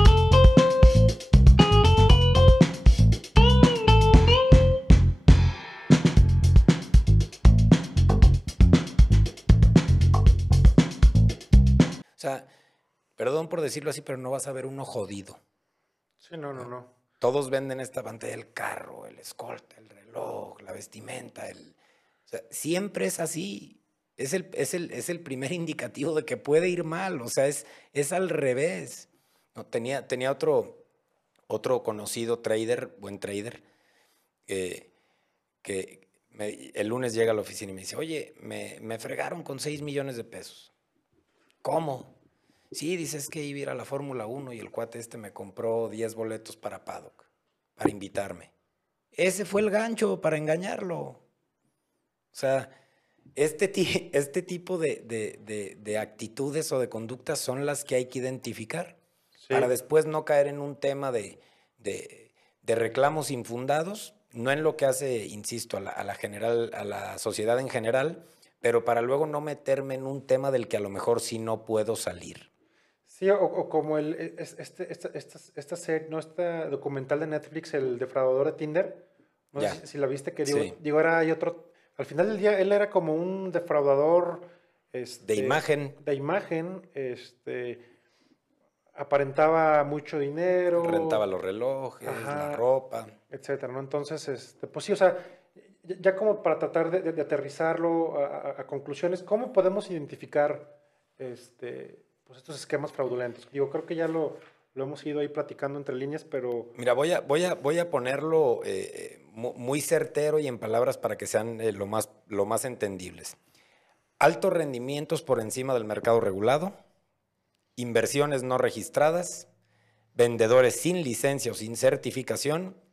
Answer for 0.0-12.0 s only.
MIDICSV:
0, 0, Header, 1, 5, 480
1, 0, Start_track
1, 0, Tempo, 510204
1, 57, Time_signature, 4, 2, 24, 8
1, 11308, End_track
2, 0, Start_track
2, 0, Title_t, "Clean electric guitar"
2, 0, Program_c, 0, 27
2, 72, Note_on_c, 0, 69, 97
2, 310, Note_off_c, 0, 69, 0
2, 313, Note_on_c, 0, 72, 99
2, 536, Note_off_c, 0, 72, 0
2, 548, Note_on_c, 0, 72, 90
2, 989, Note_off_c, 0, 72, 0
2, 1496, Note_on_c, 0, 68, 82
2, 1731, Note_off_c, 0, 68, 0
2, 1735, Note_on_c, 0, 69, 88
2, 1959, Note_off_c, 0, 69, 0
2, 1972, Note_on_c, 0, 71, 109
2, 2207, Note_off_c, 0, 71, 0
2, 2211, Note_on_c, 0, 72, 109
2, 2436, Note_off_c, 0, 72, 0
2, 3169, Note_on_c, 0, 71, 109
2, 3646, Note_off_c, 0, 71, 0
2, 3649, Note_on_c, 0, 69, 107
2, 3986, Note_off_c, 0, 69, 0
2, 4023, Note_on_c, 0, 72, 107
2, 4464, Note_off_c, 0, 72, 0
2, 11308, End_track
3, 0, Start_track
3, 0, Title_t, "Fingered electric bass"
3, 0, Program_c, 1, 33
3, 52, Note_on_c, 1, 29, 100
3, 261, Note_off_c, 1, 29, 0
3, 291, Note_on_c, 1, 29, 95
3, 397, Note_off_c, 1, 29, 0
3, 893, Note_on_c, 1, 33, 87
3, 998, Note_off_c, 1, 33, 0
3, 1257, Note_on_c, 1, 36, 96
3, 1464, Note_off_c, 1, 36, 0
3, 1610, Note_on_c, 1, 32, 90
3, 1716, Note_off_c, 1, 32, 0
3, 1730, Note_on_c, 1, 29, 81
3, 1836, Note_off_c, 1, 29, 0
3, 1857, Note_on_c, 1, 31, 95
3, 1960, Note_off_c, 1, 31, 0
3, 1976, Note_on_c, 1, 29, 116
3, 2182, Note_off_c, 1, 29, 0
3, 2219, Note_on_c, 1, 29, 105
3, 2321, Note_off_c, 1, 29, 0
3, 2811, Note_on_c, 1, 33, 88
3, 2916, Note_off_c, 1, 33, 0
3, 3167, Note_on_c, 1, 36, 96
3, 3377, Note_off_c, 1, 36, 0
3, 3644, Note_on_c, 1, 33, 73
3, 3765, Note_off_c, 1, 33, 0
3, 3765, Note_on_c, 1, 31, 85
3, 3872, Note_off_c, 1, 31, 0
3, 3896, Note_on_c, 1, 29, 104
3, 4058, Note_off_c, 1, 29, 0
3, 4250, Note_on_c, 1, 29, 96
3, 4414, Note_off_c, 1, 29, 0
3, 4611, Note_on_c, 1, 29, 108
3, 4775, Note_off_c, 1, 29, 0
3, 4969, Note_on_c, 1, 29, 101
3, 5133, Note_off_c, 1, 29, 0
3, 5805, Note_on_c, 1, 29, 96
3, 6014, Note_off_c, 1, 29, 0
3, 6045, Note_on_c, 1, 29, 76
3, 6151, Note_off_c, 1, 29, 0
3, 6659, Note_on_c, 1, 32, 84
3, 6759, Note_off_c, 1, 32, 0
3, 7009, Note_on_c, 1, 33, 87
3, 7217, Note_off_c, 1, 33, 0
3, 7490, Note_on_c, 1, 29, 64
3, 7611, Note_off_c, 1, 29, 0
3, 7611, Note_on_c, 1, 31, 94
3, 7714, Note_off_c, 1, 31, 0
3, 7740, Note_on_c, 1, 29, 89
3, 7840, Note_off_c, 1, 29, 0
3, 8095, Note_on_c, 1, 41, 81
3, 8197, Note_off_c, 1, 41, 0
3, 8563, Note_on_c, 1, 32, 80
3, 8671, Note_off_c, 1, 32, 0
3, 8930, Note_on_c, 1, 33, 85
3, 9138, Note_off_c, 1, 33, 0
3, 9298, Note_on_c, 1, 29, 82
3, 9399, Note_off_c, 1, 29, 0
3, 9410, Note_on_c, 1, 29, 77
3, 9535, Note_off_c, 1, 29, 0
3, 9535, Note_on_c, 1, 31, 77
3, 9654, Note_off_c, 1, 31, 0
3, 9654, Note_on_c, 1, 29, 92
3, 9860, Note_off_c, 1, 29, 0
3, 9884, Note_on_c, 1, 29, 92
3, 9991, Note_off_c, 1, 29, 0
3, 10489, Note_on_c, 1, 33, 75
3, 10594, Note_off_c, 1, 33, 0
3, 10847, Note_on_c, 1, 36, 87
3, 11056, Note_off_c, 1, 36, 0
3, 11308, End_track
4, 0, Start_track
4, 0, Title_t, "Muted fingered electric bass strokes"
4, 774, Note_on_c, 9, 29, 49
4, 868, Note_off_c, 9, 29, 0
4, 2692, Note_on_c, 9, 29, 50
4, 2786, Note_off_c, 9, 29, 0
4, 6531, Note_on_c, 9, 29, 41
4, 6625, Note_off_c, 9, 29, 0
4, 7971, Note_on_c, 9, 29, 38
4, 8065, Note_off_c, 9, 29, 0
4, 8458, Note_on_c, 9, 29, 46
4, 8552, Note_off_c, 9, 29, 0
4, 10373, Note_on_c, 9, 29, 45
4, 10467, Note_off_c, 9, 29, 0
4, 11308, End_track
5, 0, Start_track
5, 0, Title_t, "Drums"
5, 47, Note_on_c, 9, 42, 98
5, 56, Note_on_c, 9, 36, 99
5, 141, Note_off_c, 9, 42, 0
5, 150, Note_off_c, 9, 36, 0
5, 160, Note_on_c, 9, 42, 44
5, 254, Note_off_c, 9, 42, 0
5, 299, Note_on_c, 9, 42, 76
5, 393, Note_off_c, 9, 42, 0
5, 415, Note_on_c, 9, 42, 47
5, 418, Note_on_c, 9, 36, 92
5, 509, Note_off_c, 9, 42, 0
5, 512, Note_off_c, 9, 36, 0
5, 536, Note_on_c, 9, 38, 107
5, 630, Note_off_c, 9, 38, 0
5, 661, Note_on_c, 9, 42, 54
5, 755, Note_off_c, 9, 42, 0
5, 777, Note_on_c, 9, 46, 74
5, 780, Note_on_c, 9, 36, 96
5, 871, Note_off_c, 9, 46, 0
5, 874, Note_off_c, 9, 36, 0
5, 899, Note_on_c, 9, 42, 54
5, 993, Note_off_c, 9, 42, 0
5, 1021, Note_on_c, 9, 42, 71
5, 1115, Note_off_c, 9, 42, 0
5, 1131, Note_on_c, 9, 42, 53
5, 1225, Note_off_c, 9, 42, 0
5, 1252, Note_on_c, 9, 42, 76
5, 1257, Note_on_c, 9, 36, 94
5, 1347, Note_off_c, 9, 42, 0
5, 1351, Note_off_c, 9, 36, 0
5, 1379, Note_on_c, 9, 42, 52
5, 1380, Note_on_c, 9, 36, 93
5, 1473, Note_off_c, 9, 42, 0
5, 1474, Note_off_c, 9, 36, 0
5, 1504, Note_on_c, 9, 38, 127
5, 1598, Note_off_c, 9, 38, 0
5, 1618, Note_on_c, 9, 42, 53
5, 1712, Note_off_c, 9, 42, 0
5, 1736, Note_on_c, 9, 42, 85
5, 1830, Note_off_c, 9, 42, 0
5, 1854, Note_on_c, 9, 42, 53
5, 1862, Note_on_c, 9, 38, 39
5, 1948, Note_off_c, 9, 42, 0
5, 1956, Note_off_c, 9, 38, 0
5, 1971, Note_on_c, 9, 42, 92
5, 1976, Note_on_c, 9, 36, 101
5, 2065, Note_off_c, 9, 42, 0
5, 2070, Note_off_c, 9, 36, 0
5, 2081, Note_on_c, 9, 42, 41
5, 2175, Note_off_c, 9, 42, 0
5, 2212, Note_on_c, 9, 42, 74
5, 2306, Note_off_c, 9, 42, 0
5, 2334, Note_on_c, 9, 42, 48
5, 2335, Note_on_c, 9, 36, 87
5, 2428, Note_off_c, 9, 42, 0
5, 2429, Note_off_c, 9, 36, 0
5, 2453, Note_on_c, 9, 38, 107
5, 2547, Note_off_c, 9, 38, 0
5, 2575, Note_on_c, 9, 42, 54
5, 2669, Note_off_c, 9, 42, 0
5, 2688, Note_on_c, 9, 46, 71
5, 2693, Note_on_c, 9, 36, 81
5, 2782, Note_off_c, 9, 46, 0
5, 2787, Note_off_c, 9, 36, 0
5, 2805, Note_on_c, 9, 42, 50
5, 2899, Note_off_c, 9, 42, 0
5, 2937, Note_on_c, 9, 42, 78
5, 3031, Note_off_c, 9, 42, 0
5, 3046, Note_on_c, 9, 42, 53
5, 3140, Note_off_c, 9, 42, 0
5, 3159, Note_on_c, 9, 42, 75
5, 3169, Note_on_c, 9, 36, 92
5, 3253, Note_off_c, 9, 42, 0
5, 3263, Note_off_c, 9, 36, 0
5, 3288, Note_on_c, 9, 42, 49
5, 3382, Note_off_c, 9, 42, 0
5, 3415, Note_on_c, 9, 38, 123
5, 3509, Note_off_c, 9, 38, 0
5, 3531, Note_on_c, 9, 42, 55
5, 3625, Note_off_c, 9, 42, 0
5, 3658, Note_on_c, 9, 42, 80
5, 3752, Note_off_c, 9, 42, 0
5, 3773, Note_on_c, 9, 42, 57
5, 3867, Note_off_c, 9, 42, 0
5, 3892, Note_on_c, 9, 36, 115
5, 3894, Note_on_c, 9, 49, 78
5, 3899, Note_on_c, 9, 38, 108
5, 3986, Note_off_c, 9, 36, 0
5, 3988, Note_off_c, 9, 49, 0
5, 3993, Note_off_c, 9, 38, 0
5, 4252, Note_on_c, 9, 36, 112
5, 4258, Note_on_c, 9, 38, 120
5, 4346, Note_off_c, 9, 36, 0
5, 4352, Note_off_c, 9, 38, 0
5, 4611, Note_on_c, 9, 36, 115
5, 4616, Note_on_c, 9, 38, 97
5, 4705, Note_off_c, 9, 36, 0
5, 4710, Note_off_c, 9, 38, 0
5, 4970, Note_on_c, 9, 36, 118
5, 4970, Note_on_c, 9, 49, 90
5, 4975, Note_on_c, 9, 38, 109
5, 5064, Note_off_c, 9, 36, 0
5, 5064, Note_off_c, 9, 49, 0
5, 5069, Note_off_c, 9, 38, 0
5, 5572, Note_on_c, 9, 38, 114
5, 5666, Note_off_c, 9, 38, 0
5, 5690, Note_on_c, 9, 38, 90
5, 5784, Note_off_c, 9, 38, 0
5, 5802, Note_on_c, 9, 42, 76
5, 5806, Note_on_c, 9, 36, 89
5, 5896, Note_off_c, 9, 42, 0
5, 5901, Note_off_c, 9, 36, 0
5, 5916, Note_on_c, 9, 42, 37
5, 6010, Note_off_c, 9, 42, 0
5, 6055, Note_on_c, 9, 42, 67
5, 6149, Note_off_c, 9, 42, 0
5, 6172, Note_on_c, 9, 36, 80
5, 6175, Note_on_c, 9, 42, 40
5, 6266, Note_off_c, 9, 36, 0
5, 6269, Note_off_c, 9, 42, 0
5, 6289, Note_on_c, 9, 38, 93
5, 6383, Note_off_c, 9, 38, 0
5, 6416, Note_on_c, 9, 42, 50
5, 6510, Note_off_c, 9, 42, 0
5, 6528, Note_on_c, 9, 42, 66
5, 6531, Note_on_c, 9, 36, 77
5, 6622, Note_off_c, 9, 42, 0
5, 6625, Note_off_c, 9, 36, 0
5, 6650, Note_on_c, 9, 42, 47
5, 6744, Note_off_c, 9, 42, 0
5, 6778, Note_on_c, 9, 42, 60
5, 6872, Note_off_c, 9, 42, 0
5, 6891, Note_on_c, 9, 42, 41
5, 6986, Note_off_c, 9, 42, 0
5, 7007, Note_on_c, 9, 42, 71
5, 7010, Note_on_c, 9, 36, 95
5, 7101, Note_off_c, 9, 42, 0
5, 7105, Note_off_c, 9, 36, 0
5, 7136, Note_on_c, 9, 42, 44
5, 7230, Note_off_c, 9, 42, 0
5, 7260, Note_on_c, 9, 38, 113
5, 7354, Note_off_c, 9, 38, 0
5, 7372, Note_on_c, 9, 42, 50
5, 7466, Note_off_c, 9, 42, 0
5, 7499, Note_on_c, 9, 42, 74
5, 7593, Note_off_c, 9, 42, 0
5, 7615, Note_on_c, 9, 42, 51
5, 7709, Note_off_c, 9, 42, 0
5, 7737, Note_on_c, 9, 36, 82
5, 7740, Note_on_c, 9, 42, 83
5, 7831, Note_off_c, 9, 36, 0
5, 7834, Note_off_c, 9, 42, 0
5, 7846, Note_on_c, 9, 42, 36
5, 7940, Note_off_c, 9, 42, 0
5, 7981, Note_on_c, 9, 42, 61
5, 8075, Note_off_c, 9, 42, 0
5, 8096, Note_on_c, 9, 36, 88
5, 8099, Note_on_c, 9, 42, 45
5, 8190, Note_off_c, 9, 36, 0
5, 8193, Note_off_c, 9, 42, 0
5, 8215, Note_on_c, 9, 38, 100
5, 8310, Note_off_c, 9, 38, 0
5, 8343, Note_on_c, 9, 42, 49
5, 8437, Note_off_c, 9, 42, 0
5, 8454, Note_on_c, 9, 42, 71
5, 8457, Note_on_c, 9, 36, 77
5, 8548, Note_off_c, 9, 42, 0
5, 8551, Note_off_c, 9, 36, 0
5, 8578, Note_on_c, 9, 42, 46
5, 8582, Note_on_c, 9, 38, 29
5, 8672, Note_off_c, 9, 42, 0
5, 8676, Note_off_c, 9, 38, 0
5, 8709, Note_on_c, 9, 42, 66
5, 8803, Note_off_c, 9, 42, 0
5, 8817, Note_on_c, 9, 42, 46
5, 8911, Note_off_c, 9, 42, 0
5, 8929, Note_on_c, 9, 42, 71
5, 8935, Note_on_c, 9, 36, 84
5, 9023, Note_off_c, 9, 42, 0
5, 9029, Note_off_c, 9, 36, 0
5, 9054, Note_on_c, 9, 42, 44
5, 9056, Note_on_c, 9, 36, 76
5, 9148, Note_off_c, 9, 42, 0
5, 9150, Note_off_c, 9, 36, 0
5, 9180, Note_on_c, 9, 38, 108
5, 9274, Note_off_c, 9, 38, 0
5, 9295, Note_on_c, 9, 42, 51
5, 9389, Note_off_c, 9, 42, 0
5, 9418, Note_on_c, 9, 42, 73
5, 9512, Note_off_c, 9, 42, 0
5, 9536, Note_on_c, 9, 42, 48
5, 9630, Note_off_c, 9, 42, 0
5, 9657, Note_on_c, 9, 36, 88
5, 9662, Note_on_c, 9, 42, 76
5, 9751, Note_off_c, 9, 36, 0
5, 9756, Note_off_c, 9, 42, 0
5, 9773, Note_on_c, 9, 42, 39
5, 9867, Note_off_c, 9, 42, 0
5, 9902, Note_on_c, 9, 42, 67
5, 9996, Note_off_c, 9, 42, 0
5, 10017, Note_on_c, 9, 36, 89
5, 10026, Note_on_c, 9, 42, 39
5, 10112, Note_off_c, 9, 36, 0
5, 10120, Note_off_c, 9, 42, 0
5, 10142, Note_on_c, 9, 38, 107
5, 10236, Note_off_c, 9, 38, 0
5, 10263, Note_on_c, 9, 42, 49
5, 10358, Note_off_c, 9, 42, 0
5, 10372, Note_on_c, 9, 42, 64
5, 10374, Note_on_c, 9, 36, 78
5, 10466, Note_off_c, 9, 42, 0
5, 10469, Note_off_c, 9, 36, 0
5, 10492, Note_on_c, 9, 42, 42
5, 10586, Note_off_c, 9, 42, 0
5, 10625, Note_on_c, 9, 42, 71
5, 10719, Note_off_c, 9, 42, 0
5, 10731, Note_on_c, 9, 42, 46
5, 10825, Note_off_c, 9, 42, 0
5, 10844, Note_on_c, 9, 42, 69
5, 10852, Note_on_c, 9, 36, 98
5, 10938, Note_off_c, 9, 42, 0
5, 10946, Note_off_c, 9, 36, 0
5, 10975, Note_on_c, 9, 42, 45
5, 11069, Note_off_c, 9, 42, 0
5, 11099, Note_on_c, 9, 38, 114
5, 11193, Note_off_c, 9, 38, 0
5, 11213, Note_on_c, 9, 42, 52
5, 11307, Note_off_c, 9, 42, 0
5, 11308, End_track
0, 0, End_of_file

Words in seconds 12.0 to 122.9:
O sea, perdón por decirlo así, pero no vas a ver uno jodido. Sí, no, no, no. Todos venden esta pantalla del carro, el escolta, el reloj, la vestimenta, el... O sea, siempre es así. Es el, es, el, es el primer indicativo de que puede ir mal. O sea, es, es al revés. No, tenía, tenía otro, otro conocido trader, buen trader, que el lunes llega a la oficina y me dice, oye, me, me fregaron con 6 millones de pesos. ¿Cómo? Sí, dices que iba a ir a la Fórmula 1 y el cuate este me compró 10 boletos para Paddock, para invitarme. Ese fue el gancho para engañarlo. O sea, este, este tipo de, actitudes o de conductas son las que hay que identificar para después no caer en un tema de, reclamos infundados, no en lo que hace, insisto, a la, general, a la sociedad en general, pero para luego no meterme en un tema del que a lo mejor sí no puedo salir. Sí, o, como el, e, este, esta, esta, serie, ¿no? Documental de Netflix, El defraudador de Tinder. No sé si, la viste, que digo, digo, era hay otro. Al final del día, él era como un defraudador. Este, de imagen. De imagen. Este. Aparentaba mucho dinero. Rentaba los relojes, la ropa. Etcétera, ¿no? Entonces, este, pues sí, o sea, ya como para tratar de, aterrizarlo a, a, conclusiones, ¿cómo podemos identificar este pues estos esquemas fraudulentos. Digo, creo que ya lo, lo hemos ido ahí platicando entre líneas, pero... Mira, voy a, voy a, voy a ponerlo eh, muy certero y en palabras para que sean eh, lo, más, lo más entendibles. Altos rendimientos por encima del mercado regulado, inversiones no registradas, vendedores sin licencia o sin certificación,